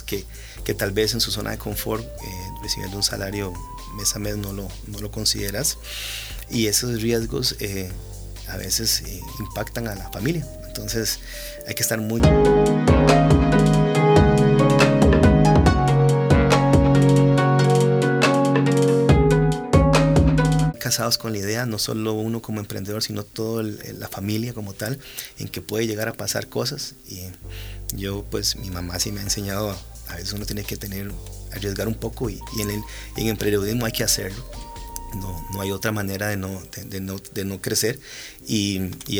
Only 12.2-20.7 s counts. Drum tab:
HH |x-----------x-----------x-----------x-----------x-----------x-----------x---x---x---x-----------|x-----------x-----------x-----------x-----x-----x-----------x-----------x-----------x-----------|x-----------x-----------x-----------x-----------x-----------x-----------x---x---x---x-----------|x-----------x--x--x--x--x-----------x-----------x-----x-----x-----------x--x--x--x--o-----------|
CP |------------------------------------------------x-----------------------------------------------|------------------------------------------------x-----------------------------------------------|------------------------------------------------x-----------------------------------------------|------------------------------------------------x-----------------------------------------------|
SD |------------------------------------------------o-----------------------------------------------|------------------------------------------------o-----------------r-----------------------------|------------------------------------------------o-----------------------------------------------|------------------------------------------------o-----------------r-----------------------------|
BD |o-----------------------------------o-----------------------o-----------------------------------|------------o-----------------------------------------------o-----------o-----------------o-----|o-----------------------------------o-----------------------o-----------------------------------|------------------------------------------------------------------------------------------------|

HH |x-----------x-----------x-----------x-----------x-----------x-----------x---x---x---x-----------|
CP |------------------------------------------------x-----------------------------------------------|
SD |------------------------------------------------o-----------------------------------------------|
BD |o-----------------------------------o-----------------------o-----------------------------------|